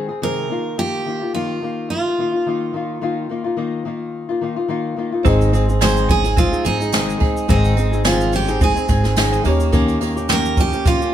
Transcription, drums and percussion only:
5.25 kick loud
5.25 tambourine soft
5.25 shaker medium
5.41 tambourine soft
5.41 shaker soft
5.53 tambourine soft
5.53 shaker medium
5.69 shaker soft
5.81 snare loud
5.81 tambourine medium
5.81 shaker medium
5.97 shaker medium
6.09 kick medium
6.09 tambourine medium
6.24 tambourine soft
6.24 shaker medium
6.37 kick loud
6.37 tambourine soft
6.37 shaker medium
6.53 shaker soft
6.65 tambourine soft
6.65 shaker medium
6.80 tambourine soft
6.80 shaker medium
6.93 snare loud
6.93 tambourine medium
6.93 shaker medium
7.09 shaker soft
7.20 kick medium
7.20 tambourine soft
7.37 shaker medium
7.49 kick loud
7.49 tambourine soft
7.49 shaker medium
7.64 tambourine soft
7.64 shaker soft
7.77 tambourine soft
7.77 shaker medium
7.93 shaker soft
8.05 snare loud
8.05 tambourine medium
8.05 shaker medium
8.20 shaker medium
8.33 tambourine medium
8.33 shaker medium
8.48 shaker medium
8.61 kick loud
8.61 tambourine soft
8.61 shaker medium
8.77 shaker soft
8.89 kick medium
8.89 tambourine soft
8.89 shaker medium
9.04 snare soft
9.04 tambourine soft
9.04 shaker medium
9.17 snare loud
9.17 tambourine medium
9.17 shaker medium
9.33 shaker soft
9.45 tambourine soft
9.45 shaker soft
9.60 tambourine soft
9.60 shaker medium
9.73 kick loud
9.73 tambourine soft
9.73 shaker medium
9.88 tambourine soft
9.88 shaker soft
10.01 tambourine soft
10.01 shaker medium
10.17 shaker soft
10.29 snare loud
10.29 tambourine medium
10.29 shaker medium
10.45 shaker medium
10.57 kick medium
10.57 tambourine medium
10.57 shaker medium
10.73 shaker medium
10.85 kick loud
10.85 tambourine soft
10.85 shaker medium
11.02 shaker soft

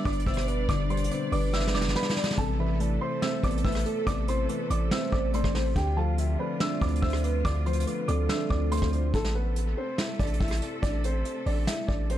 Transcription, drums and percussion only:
0.05 kick loud
0.05 closed hi-hat medium
0.12 closed hi-hat medium
0.20 closed hi-hat medium
0.27 kick loud
0.27 closed hi-hat soft
0.34 cross-stick medium
0.34 closed hi-hat medium
0.41 closed hi-hat medium
0.48 closed hi-hat medium
0.69 kick loud
0.69 closed hi-hat loud
0.90 closed hi-hat soft
0.97 closed hi-hat medium
1.04 closed hi-hat medium
1.11 closed hi-hat medium
1.32 open hi-hat medium
1.53 snare medium
1.60 snare medium
1.67 snare medium
1.74 snare medium
1.82 snare medium
1.89 snare medium
1.96 snare medium
2.03 snare medium
2.10 snare loud
2.17 snare medium
2.24 snare loud
2.31 snare loud
2.38 kick loud
2.38 closed hi-hat loud
2.80 closed hi-hat medium
3.22 snare loud
3.43 kick loud
3.43 closed hi-hat medium
3.51 closed hi-hat medium
3.58 closed hi-hat medium
3.65 kick loud
3.65 closed hi-hat soft
3.72 cross-stick medium
3.72 closed hi-hat medium
3.79 closed hi-hat medium
3.86 closed hi-hat medium
4.07 kick loud
4.07 closed hi-hat loud
4.28 closed hi-hat medium
4.49 closed hi-hat medium
4.70 closed hi-hat medium
4.91 snare loud
5.12 kick medium
5.34 closed hi-hat medium
5.44 kick medium
5.44 cross-stick medium
5.55 snare medium
5.55 open hi-hat medium
5.76 kick loud
5.76 closed hi-hat loud
6.18 closed hi-hat medium
6.60 snare loud
6.81 kick loud
6.81 closed hi-hat medium
6.89 closed hi-hat medium
6.96 closed hi-hat medium
7.03 kick loud
7.03 closed hi-hat soft
7.10 cross-stick medium
7.10 closed hi-hat medium
7.17 closed hi-hat medium
7.24 closed hi-hat medium
7.45 kick loud
7.45 closed hi-hat loud
7.66 closed hi-hat medium
7.73 closed hi-hat medium
7.80 closed hi-hat medium
7.87 closed hi-hat medium
8.08 closed hi-hat medium
8.29 snare loud
8.51 kick loud
8.72 closed hi-hat medium
8.77 closed hi-hat medium
8.82 kick medium
8.82 cross-stick medium
8.82 closed hi-hat medium
8.87 closed hi-hat soft
8.93 closed hi-hat medium
9.14 kick loud
9.14 closed hi-hat medium
9.24 snare medium
9.56 closed hi-hat medium
9.98 cross-stick medium
9.98 snare loud
10.19 kick medium
10.19 closed hi-hat medium
10.27 closed hi-hat medium
10.34 closed hi-hat medium
10.41 kick loud
10.41 closed hi-hat soft
10.48 cross-stick medium
10.48 closed hi-hat medium
10.55 closed hi-hat medium
10.62 closed hi-hat medium
10.83 kick loud
10.83 closed hi-hat loud
11.04 closed hi-hat medium
11.25 closed hi-hat medium
11.46 open hi-hat medium
11.67 snare loud
11.67 hi-hat pedal medium
11.89 kick medium
12.10 closed hi-hat medium

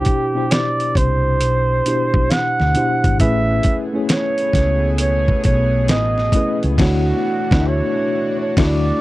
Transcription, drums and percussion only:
0.05 kick medium
0.05 closed hi-hat medium
0.51 snare loud
0.51 closed hi-hat medium
0.80 closed hi-hat medium
0.95 kick loud
0.95 closed hi-hat medium
1.41 closed hi-hat medium
1.86 closed hi-hat medium
2.14 kick loud
2.30 snare loud
2.30 closed hi-hat medium
2.60 snare soft
2.75 closed hi-hat medium
3.04 kick medium
3.04 closed hi-hat soft
3.20 kick loud
3.20 closed hi-hat medium
3.63 kick medium
3.63 closed hi-hat medium
4.09 snare loud
4.09 closed hi-hat medium
4.38 closed hi-hat medium
4.53 kick loud
4.53 snare soft
4.53 closed hi-hat medium
4.98 closed hi-hat medium
5.28 kick medium
5.44 kick loud
5.44 closed hi-hat medium
5.88 snare loud
5.88 closed hi-hat medium
6.18 snare soft
6.32 kick loud
6.32 closed hi-hat medium
6.63 closed hi-hat soft
6.78 kick loud
6.78 snare loud
6.78 crash medium
7.51 kick loud
7.51 snare loud
8.57 kick loud
8.57 snare loud
8.57 crash medium

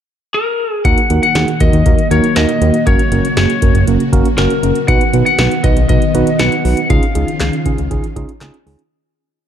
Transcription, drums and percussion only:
0.85 kick loud
0.85 closed hi-hat medium
0.98 closed hi-hat medium
1.10 closed hi-hat medium
1.23 closed hi-hat medium
1.35 snare loud
1.35 closed hi-hat medium
1.48 closed hi-hat soft
1.60 kick medium
1.60 closed hi-hat medium
1.73 closed hi-hat medium
1.86 kick medium
1.86 closed hi-hat medium
1.99 closed hi-hat soft
2.11 closed hi-hat medium
2.24 closed hi-hat medium
2.36 snare loud
2.36 closed hi-hat medium
2.49 closed hi-hat soft
2.62 closed hi-hat medium
2.74 closed hi-hat medium
2.87 kick loud
2.87 closed hi-hat medium
2.99 closed hi-hat medium
3.12 closed hi-hat medium
3.25 closed hi-hat medium
3.37 snare loud
3.37 closed hi-hat medium
3.50 closed hi-hat medium
3.62 kick medium
3.62 closed hi-hat medium
3.75 closed hi-hat medium
3.87 closed hi-hat medium
4.00 closed hi-hat soft
4.13 kick medium
4.13 closed hi-hat medium
4.25 closed hi-hat medium
4.38 snare loud
4.38 closed hi-hat medium
4.50 closed hi-hat medium
4.63 closed hi-hat medium
4.75 closed hi-hat medium
4.88 kick loud
4.88 closed hi-hat medium
5.01 closed hi-hat medium
5.13 closed hi-hat medium
5.26 closed hi-hat medium
5.39 snare loud
5.39 closed hi-hat medium
5.51 closed hi-hat medium
5.64 kick medium
5.64 closed hi-hat medium
5.77 closed hi-hat medium
5.89 kick medium
5.89 closed hi-hat medium
6.02 closed hi-hat soft
6.15 closed hi-hat medium
6.27 closed hi-hat medium
6.39 snare loud
6.39 closed hi-hat medium
6.52 closed hi-hat soft
6.65 open hi-hat medium
6.77 closed hi-hat medium
6.90 kick loud
6.90 closed hi-hat medium
7.03 closed hi-hat medium
7.15 closed hi-hat medium
7.28 closed hi-hat medium
7.40 snare loud
7.40 clap medium
7.40 closed hi-hat medium
7.53 closed hi-hat medium
7.66 kick medium
7.66 closed hi-hat medium
7.78 closed hi-hat medium
7.91 kick medium
7.91 closed hi-hat medium
8.04 closed hi-hat soft
8.16 kick medium
8.16 closed hi-hat medium
8.29 closed hi-hat medium
8.41 snare loud
8.41 clap loud
8.41 closed hi-hat medium
8.54 closed hi-hat medium
8.67 open hi-hat medium
8.79 closed hi-hat medium

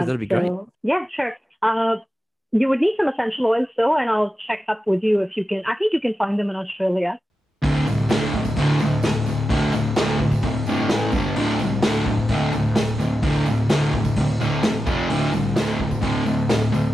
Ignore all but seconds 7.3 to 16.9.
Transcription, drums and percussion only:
7.64 kick loud
7.64 open hi-hat soft
7.64 tambourine soft
7.76 tambourine soft
7.87 tambourine medium
8.09 snare loud
8.09 open hi-hat medium
8.09 tambourine medium
8.34 kick medium
8.45 kick medium
8.45 tambourine medium
8.56 kick medium
8.56 open hi-hat medium
8.79 tambourine medium
8.91 tambourine soft
9.03 snare medium
9.03 open hi-hat medium
9.03 tambourine medium
9.14 tambourine soft
9.26 tambourine medium
9.49 kick loud
9.49 open hi-hat medium
9.49 tambourine soft
9.61 tambourine soft
9.72 tambourine medium
9.96 snare loud
9.96 open hi-hat medium
9.96 tambourine medium
10.20 kick medium
10.31 kick medium
10.31 tambourine medium
10.42 kick loud
10.42 open hi-hat medium
10.42 tambourine soft
10.66 tambourine medium
10.89 snare loud
10.89 open hi-hat soft
10.89 tambourine medium
11.12 kick loud
11.12 tambourine medium
11.36 open hi-hat medium
11.36 tambourine soft
11.48 tambourine soft
11.59 tambourine medium
11.82 snare loud
11.82 open hi-hat medium
11.82 tambourine medium
12.06 kick medium
12.18 kick medium
12.28 kick medium
12.28 open hi-hat medium
12.28 tambourine soft
12.53 tambourine medium
12.65 tambourine soft
12.75 snare loud
12.75 open hi-hat medium
12.75 tambourine medium
12.88 tambourine soft
13.00 tambourine medium
13.23 kick loud
13.23 open hi-hat medium
13.23 tambourine soft
13.34 tambourine soft
13.46 tambourine medium
13.57 tambourine soft
13.70 snare loud
13.70 open hi-hat medium
13.70 tambourine medium
13.93 kick medium
13.93 tambourine soft
14.05 kick medium
14.05 tambourine medium
14.16 kick medium
14.16 open hi-hat medium
14.29 tambourine soft
14.41 tambourine medium
14.52 tambourine soft
14.63 snare loud
14.63 open hi-hat soft
14.63 tambourine medium
14.87 kick loud
14.87 tambourine medium
14.99 tambourine soft
15.10 open hi-hat medium
15.10 tambourine soft
15.22 tambourine soft
15.33 tambourine medium
15.56 snare loud
15.56 open hi-hat medium
15.56 tambourine medium
15.80 kick medium
15.91 kick medium
15.91 tambourine medium
16.02 kick medium
16.02 open hi-hat soft
16.02 tambourine soft
16.26 tambourine medium
16.38 tambourine soft
16.49 snare loud
16.49 open hi-hat soft
16.49 tambourine medium
16.62 tambourine soft
16.74 tambourine medium

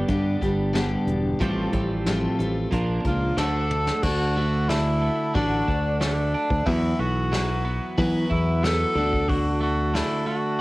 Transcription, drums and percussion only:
0.08 kick loud
0.08 closed hi-hat medium
0.42 kick medium
0.42 closed hi-hat medium
0.75 snare medium
0.75 closed hi-hat medium
1.07 closed hi-hat medium
1.40 kick loud
1.40 closed hi-hat medium
1.73 kick medium
1.73 closed hi-hat medium
2.06 snare loud
2.06 closed hi-hat medium
2.40 closed hi-hat medium
2.72 kick loud
2.72 closed hi-hat medium
3.05 kick medium
3.05 closed hi-hat medium
3.38 snare loud
3.38 closed hi-hat medium
3.71 high tom medium
3.87 snare medium
4.03 kick loud
4.03 crash medium
4.69 snare medium
4.69 open hi-hat soft
5.35 kick loud
5.35 open hi-hat soft
5.68 kick medium
6.01 snare medium
6.01 open hi-hat soft
6.50 kick medium
6.66 kick loud
6.66 open hi-hat soft
7.32 snare loud
7.32 open hi-hat medium
7.98 kick loud
7.98 open hi-hat medium
8.31 kick medium
8.64 snare loud
8.64 open hi-hat soft
9.13 kick medium
9.29 kick loud
9.29 open hi-hat soft
9.95 snare loud
9.95 open hi-hat soft

